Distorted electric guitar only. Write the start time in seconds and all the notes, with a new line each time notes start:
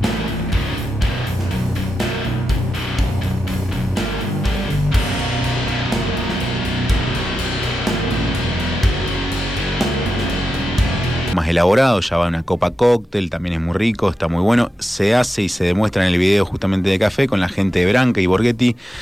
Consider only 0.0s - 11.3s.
0.03 A2 E3 A3
0.28 A2 E3
0.52 C#2 G#2 C#3
0.77 C#2 G#2
1.01 B1 F#2 B2
1.26 B1 F#2
1.51 B1 F#2
1.76 B1 F#2
2.00 B1 F#2 B2
2.24 B1 F#2
2.50 B1 F#2
2.74 B1 F#2 B2
2.98 B1 F#2
3.21 B1 F#2
3.47 B1 F#2
3.72 B1 F#2
3.96 G2 D3 G3
4.20 G2 D3
4.44 G2 D3 G3
4.69 G2 D3
4.92 B1 F#2 B2
5.66 B1 F#2 B2
6.87 B1 F#2 B2
7.61 B1 F#2 B2
8.82 F#2 C#3 F#3
9.55 F#2 C#3 F#3
10.77 E2 B2 E3